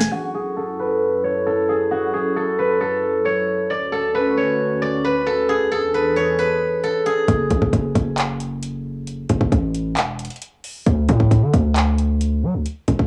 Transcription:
0.00 0.10 E3 medium
0.00 0.10 B3 medium
0.00 0.10 D4 medium
0.00 0.10 G#4 loud
0.00 0.63 G#5 medium
0.00 0.58 B5 medium
0.00 0.26 C#6 medium
0.00 snare loud
0.12 3.66 F#2 medium
0.12 3.66 F#3 medium
0.12 3.66 E4 medium
0.12 1.91 F#4 medium
0.12 3.66 A4 loud
0.35 0.63 G#4 medium
0.57 1.46 A4 medium
0.79 2.58 B4 medium
1.24 3.15 C#5 medium
1.46 1.75 A4 medium
1.69 2.13 G#4 medium
1.91 4.35 F#4 medium
2.13 2.42 G#4 medium
2.36 2.80 A4 medium
2.59 4.14 B4 medium
2.81 3.92 A4 medium
3.25 3.76 C#5 medium
3.70 5.47 D2 medium
3.70 5.47 D3 medium
3.70 5.47 C#4 medium
3.70 5.47 F#4 medium
3.70 4.43 D5 loud
3.92 5.26 A4 medium
4.15 5.04 B4 medium
4.37 4.88 C#5 medium
4.82 6.22 D5 medium
5.04 5.94 B4 medium
5.26 5.55 A4 medium
5.49 7.26 E2 medium
5.49 7.26 E3 medium
5.49 7.26 D4 medium
5.49 5.77 G#4 medium
5.49 7.26 G#4 medium
5.71 6.83 A4 medium
5.94 6.38 B4 medium
6.16 8.07 C#5 medium
6.39 8.44 B4 medium
6.84 7.12 A4 medium
7.06 9.33 G#4 medium
7.28 7.50 F#1 loud
7.28 kick loud
7.28 closed hi-hat medium
7.50 7.61 A1 loud
7.50 kick medium
7.50 closed hi-hat medium
7.62 7.73 F#1 loud
7.62 kick loud
7.73 7.94 F#1 loud
7.73 kick loud
7.73 closed hi-hat medium
7.95 9.26 F#1 loud
7.95 kick loud
7.95 closed hi-hat medium
8.18 clap loud
8.18 closed hi-hat medium
8.40 closed hi-hat medium
8.63 closed hi-hat medium
9.07 closed hi-hat medium
9.30 9.40 F#1 loud
9.30 kick medium
9.30 closed hi-hat medium
9.41 9.52 F#1 loud
9.41 kick loud
9.52 9.98 A1 loud
9.52 kick loud
9.52 closed hi-hat medium
9.75 closed hi-hat medium
9.97 10.29 E1 medium
9.97 clap loud
9.97 closed hi-hat medium
10.19 closed hi-hat medium
10.25 closed hi-hat medium
10.30 closed hi-hat medium
10.36 closed hi-hat soft
10.42 closed hi-hat medium
10.64 open hi-hat medium
10.86 11.08 D2 loud
10.86 kick loud
10.86 closed hi-hat medium
11.09 11.44 A2 loud
11.09 kick medium
11.09 closed hi-hat medium
11.20 kick loud
11.31 kick loud
11.31 closed hi-hat medium
11.42 11.53 D3 loud
11.54 12.45 D2 loud
11.54 kick loud
11.54 closed hi-hat medium
11.76 clap loud
11.76 closed hi-hat medium
11.98 closed hi-hat medium
12.21 closed hi-hat medium
12.43 12.56 F#3 medium
12.54 12.65 D2 loud
12.66 closed hi-hat medium
12.88 13.07 E1 loud
12.88 kick medium
12.88 closed hi-hat medium
12.99 kick loud

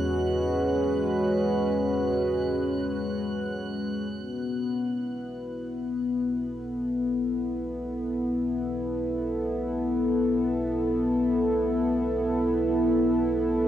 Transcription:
0.00 4.12 E2 medium
0.00 4.13 G#3 medium
0.00 6.09 C#4 medium
0.00 7.39 F#4 medium
0.00 5.40 B4 medium
0.00 4.14 F#6 medium
4.12 13.67 B1 medium
4.12 13.67 B3 medium
4.77 13.67 E4 medium
6.27 13.67 A4 medium

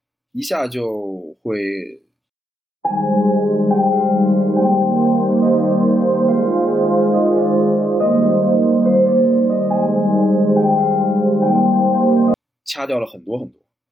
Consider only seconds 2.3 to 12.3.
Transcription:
2.85 7.95 D#3 medium
2.85 6.24 G3 medium
2.85 4.55 G#3 medium
2.85 7.95 C5 medium
2.85 3.76 G#5 medium
3.70 4.56 G5 medium
3.92 5.58 F5 medium
4.56 6.26 A#3 medium
4.56 6.12 G5 medium
5.42 5.69 D#5 medium
5.63 7.20 D5 medium
6.28 7.98 G#3 medium
6.28 7.98 F4 medium
6.28 7.94 F5 medium
7.14 7.41 D#5 medium
7.35 8.06 D5 medium
7.99 11.39 D#3 medium
7.99 12.34 G3 medium
7.99 9.69 A#3 medium
7.99 11.39 C5 medium
7.99 9.12 D#5 loud
8.85 10.83 C5 medium
9.06 9.55 D5 medium
9.49 11.28 D#5 medium
9.70 11.40 G#3 medium
9.70 10.62 G#5 medium
10.56 11.42 G5 medium
10.78 12.34 F5 medium
11.42 12.34 D#3 medium
11.42 12.34 A#3 medium
11.42 12.34 C5 medium
11.42 12.34 G5 loud
12.27 12.34 D#5 medium

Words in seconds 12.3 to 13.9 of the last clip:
掐掉了很多很多，